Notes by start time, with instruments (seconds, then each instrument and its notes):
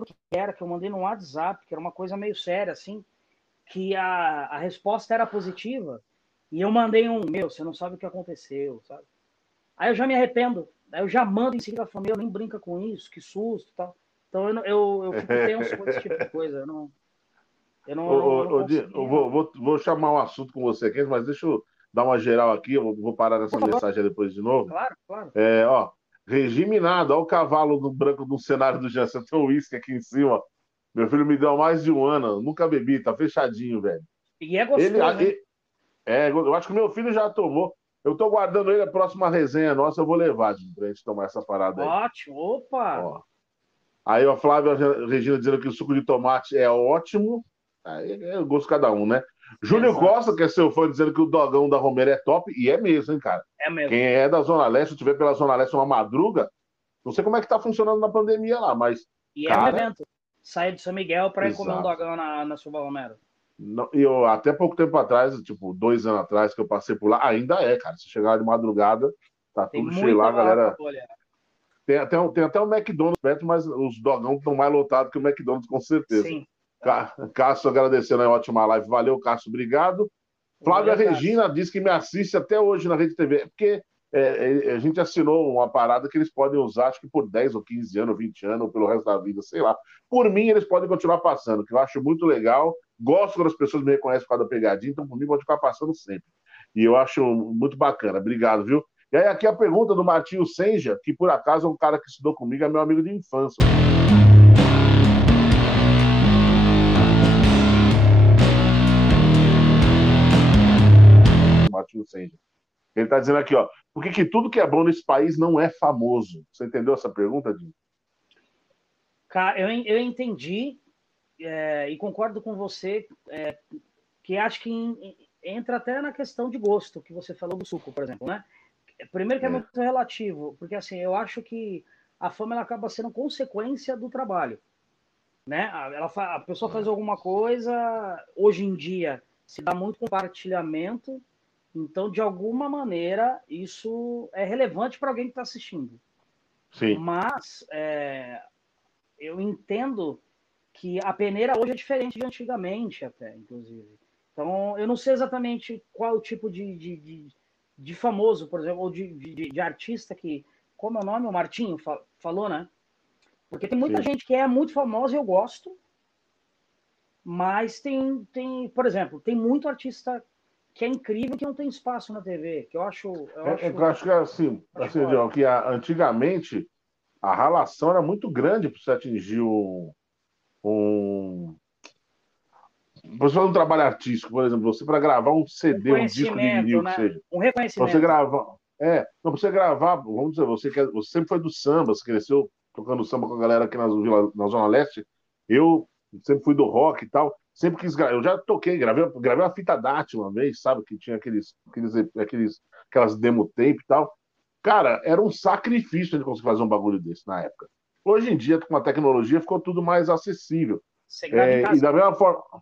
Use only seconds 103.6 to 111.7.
103.60 picked electric bass E1, distorted electric guitar E2 B2 E3, kick, ride
104.08 picked electric bass C#1, distorted electric guitar C#2 G#2, ride
104.56 picked electric bass C#1, distorted electric guitar C#2 G#2 C#3, snare, ride
105.04 picked electric bass C#1, distorted electric guitar C#2 G#2, ride
105.27 picked electric bass D#1, distorted electric guitar D#2 A#2, kick
105.51 picked electric bass E1, distorted electric guitar E2 B2, kick, ride
105.75 picked electric bass B1, distorted electric guitar B2 F#3 B3
105.99 ride
106.23 picked electric bass G#1, distorted electric guitar G#2 D#3 G#3
106.47 high tom
106.95 picked electric bass A1, distorted electric guitar A2 E3 A3, mid tom
107.23 snare
107.42 picked electric bass C#1, distorted electric guitar C#2 G#2 C#3, kick, crash, splash
107.90 picked electric bass C#1, distorted electric guitar C#2 G#2, ride
108.38 picked electric bass B1, distorted electric guitar B2 F#3 B3, snare, ride
108.87 ride
109.10 picked electric bass D#1, distorted electric guitar D#2 A#2 D#3, kick
109.34 ride
109.82 picked electric bass E1, distorted electric guitar E2 B2 E3, kick, ride
110.30 snare, ride
110.54 picked electric bass C#1, distorted electric guitar C#2 G#2, kick
110.76 picked electric bass C#1, distorted electric guitar C#2 G#2, ride
111.25 picked electric bass E1, distorted electric guitar E2 B2 E3, kick, ride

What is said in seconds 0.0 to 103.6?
o que era, que eu mandei no WhatsApp, que era uma coisa meio séria, assim, que a, a resposta era positiva, e eu mandei um, meu, você não sabe o que aconteceu, sabe? Aí eu já me arrependo, aí eu já mando em seguida, falo, meu, nem brinca com isso, que susto e tal. Então eu, eu, eu fico tenso com esse tipo de coisa, eu não... Eu não, ô, eu, não eu vou, vou, vou, chamar um assunto com você aqui, mas deixa eu dar uma geral aqui, eu vou parar nessa mensagem depois de novo. Claro, claro. É, ó, regime nada, olha o cavalo do branco do cenário do Jansen, tem um uísque aqui em cima. Meu filho me deu mais de um ano, nunca bebi, tá fechadinho, velho. E é gostoso, ele, ele, é, eu acho que meu filho já tomou. Eu tô guardando ele, a próxima resenha nossa eu vou levar, gente, pra gente tomar essa parada aí. Ótimo, opa! Ó. Aí a Flávia Regina dizendo que o suco de tomate é ótimo. Aí é gosto de cada um, né? Júlio Exato. Costa, que é seu fã, dizendo que o dogão da Romero é top, e é mesmo, hein, cara? É mesmo. Quem é da Zona Leste, se tiver pela Zona Leste uma madruga, não sei como é que tá funcionando na pandemia lá, mas. E cara, é um evento. sair de São Miguel para ir comer um dogão na, na Silva Romero. Não, eu, até pouco tempo atrás, tipo, dois anos atrás que eu passei por lá, ainda é, cara. Se chegar de madrugada, tá tem tudo cheio lá, galera. Tem até, tem até um McDonald's perto, mas os dogão estão mais lotados que o McDonald's, com certeza. Sim. Cássio agradecendo a ótima live. Valeu, Cássio, obrigado. Flávia Regina diz que me assiste até hoje na Rede TV. É porque é, é, a gente assinou uma parada que eles podem usar, acho que por 10 ou 15 anos, 20 anos, ou pelo resto da vida, sei lá. Por mim, eles podem continuar passando, que eu acho muito legal. Gosto quando as pessoas me reconhecem por causa da pegadinha, então por mim pode ficar passando sempre. E eu acho muito bacana. Obrigado, viu? E aí, aqui a pergunta do Martinho Senja, que por acaso é um cara que estudou comigo, é meu amigo de infância,